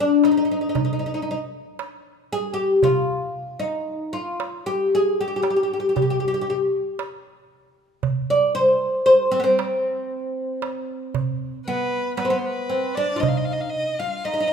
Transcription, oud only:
0.00 0.24 D4 medium
0.25 0.30 D#4 medium
0.31 0.36 D#4 medium
0.37 0.44 D#4 medium
0.45 0.50 D#4 soft
0.51 0.60 D#4 medium
0.61 0.68 D#4 soft
0.69 0.74 D#4 medium
0.75 0.83 D#4 soft
0.85 0.92 D#4 soft
0.93 0.98 D#4 soft
0.99 1.05 D#4 soft
1.06 1.13 D#4 medium
1.14 1.21 D#4 medium
1.22 1.29 D#4 medium
1.31 1.38 D#4 medium
2.32 2.53 G#4 loud
2.54 2.83 G4 medium
2.84 3.64 F4 medium
3.59 4.14 D#4 medium
4.13 4.66 F4 medium
4.66 4.94 G4 medium
4.95 5.19 G#4 medium
5.21 5.26 G4 medium
5.28 5.34 G4 medium
5.36 5.41 G4 medium
5.42 5.48 G4 medium
5.50 5.55 G4 medium
5.56 5.62 G4 soft
5.63 5.70 G4 medium
5.73 5.79 G4 soft
5.80 5.86 G4 medium
5.89 5.94 G4 soft
5.96 6.01 G4 medium
6.02 6.08 G4 soft
6.10 6.16 G4 medium
6.20 6.25 G4 soft
6.28 6.33 G4 medium
6.34 6.39 G4 medium
6.41 6.47 G4 medium
6.50 6.55 G4 medium
8.30 8.54 D5 medium
8.55 9.05 C5 loud
9.06 9.31 C5 medium
9.32 9.39 C4 medium
9.40 9.43 B3 medium
9.44 11.58 C4 medium
11.68 12.16 B3 medium
12.17 12.25 B3 medium
12.25 12.32 C4 medium
12.30 12.70 B3 medium
12.69 12.97 C4 medium
12.97 13.14 D4 medium
13.16 13.99 D#4 medium
13.16 13.20 F4 medium
14.00 14.25 F4 medium
14.25 14.32 D#4 medium
14.34 14.39 D#4 medium
14.40 14.46 D#4 medium
14.47 14.53 D#4 medium

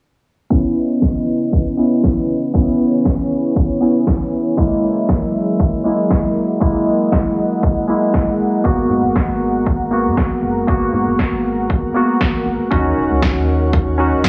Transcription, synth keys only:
0.50 1.75 B3 medium
0.50 1.76 C#4 medium
0.50 1.76 E4 loud
1.77 2.51 B3 medium
1.77 2.52 C#4 medium
1.77 2.52 E4 medium
2.54 3.79 B3 medium
2.54 3.79 C#4 medium
2.54 3.80 E4 loud
3.81 4.55 B3 medium
3.81 4.55 C#4 medium
3.81 4.56 E4 medium
4.57 5.82 G#3 medium
4.57 5.82 A#3 medium
4.57 5.83 E4 loud
5.84 6.58 G#3 medium
5.84 6.59 A#3 medium
5.84 6.59 E4 medium
6.60 7.85 G#3 medium
6.60 7.86 A#3 medium
6.60 7.86 E4 loud
7.88 8.62 G#3 medium
7.88 8.62 A#3 medium
7.88 8.63 E4 medium
8.64 9.89 A#3 medium
8.64 9.89 B3 medium
8.64 9.90 F#4 loud
9.91 10.65 A#3 medium
9.91 10.66 B3 medium
9.91 10.66 F#4 medium
10.67 11.92 A#3 medium
10.67 11.93 B3 medium
10.67 11.93 F#4 loud
11.94 12.68 A#3 medium
11.94 12.69 B3 medium
11.94 12.69 F#4 medium
12.71 13.96 C#4 loud
12.71 13.96 D#4 medium
12.71 13.97 F#4 loud
13.98 14.29 C#4 medium
13.98 14.29 D#4 medium
13.98 14.29 F#4 medium

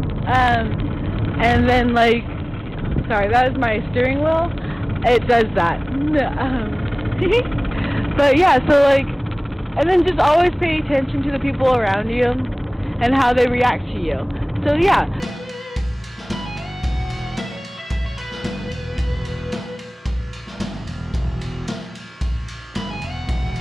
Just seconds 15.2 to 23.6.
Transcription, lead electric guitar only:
15.20 15.74 B4 loud
16.33 16.45 B5 medium
16.45 16.58 G#5 medium
16.57 17.35 F#5 loud
17.38 17.52 E5 medium
17.52 17.77 C#5 medium
17.79 18.04 E5 medium
18.06 18.18 C#5 medium
18.18 19.75 B4 loud
22.76 22.90 B5 medium
22.90 23.03 G#5 medium
23.04 23.61 F#5 loud

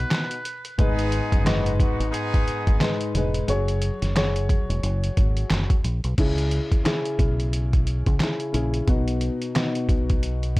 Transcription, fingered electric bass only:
0.79 1.19 G#1 loud
1.32 1.83 F#1 medium
2.00 2.10 G#1 loud
2.67 2.78 G#1 loud
3.15 3.40 E1 medium
3.48 3.89 F#1 loud
4.02 4.53 F#1 medium
4.69 4.80 E1 medium
4.83 5.09 F#1 loud
5.17 5.43 G#1 medium
5.51 5.66 F#1 loud
5.84 5.99 A#1 medium
6.04 6.15 B1 medium
6.18 6.59 C#2 loud
7.19 8.02 B1 loud
8.06 8.17 C#2 loud
8.54 8.80 A#1 medium
8.88 9.28 B1 loud
9.89 10.59 B1 medium

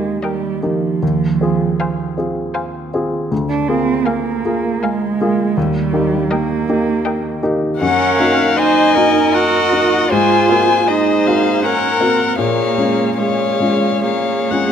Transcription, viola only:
0.24 0.82 A#4 soft
1.80 2.36 C5 soft
2.55 3.12 C5 soft
4.06 4.64 A#4 soft
4.83 5.38 A#4 soft
6.31 6.86 A#4 medium
7.06 7.62 A#4 medium
7.80 8.58 A#4 soft
8.57 8.96 C5 medium
8.95 10.11 A#4 soft
10.11 10.87 G#4 soft
10.89 11.66 G#4 soft
11.65 12.38 A#4 soft
12.39 13.14 G#4 soft
13.18 14.02 G#4 soft
14.04 14.71 G#4 soft

